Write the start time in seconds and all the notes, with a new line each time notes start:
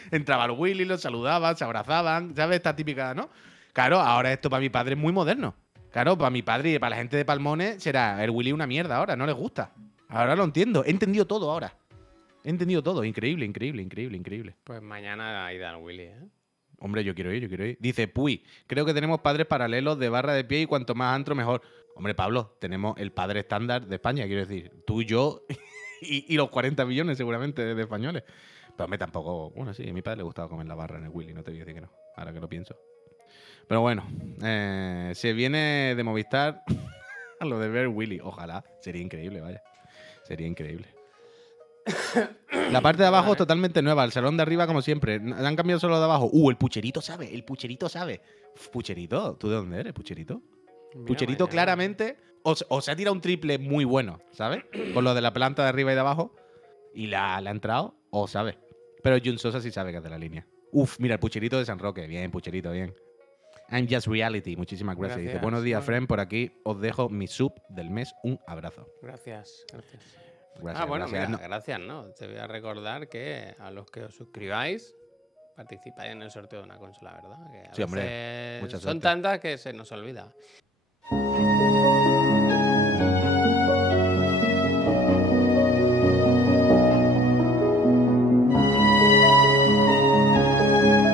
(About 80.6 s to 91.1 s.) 81.09 C#2 C#3 A#5
81.37 G#2
81.59 G#3
81.83 C#5
82.05 E4
82.29 G#2
82.50 G#3 G#5
82.75 G#2
82.97 F#2 F#5
83.23 C#3
83.45 A#3
83.68 C#5
83.92 F#4 E5
84.17 C#3
84.42 A#3
84.64 C#3
84.85 B1 B2 D#5
85.08 F#2
85.31 B3
85.55 C#5
85.79 F#4
86.02 F#2
86.25 B3
86.47 F#2
86.70 B1
86.93 B2
87.15 B3
87.39 E4
87.61 G#4
87.85 B2
88.07 B3
88.31 B2
88.53 C#2 C#3 B5
88.78 G#2
89.01 G#3
89.22 E5
89.43 G#4
89.66 G#2
89.88 G#3 A#5
90.13 G#2
90.35 C#2 G#5
90.59 G#3
90.81 G#2
91.04 E5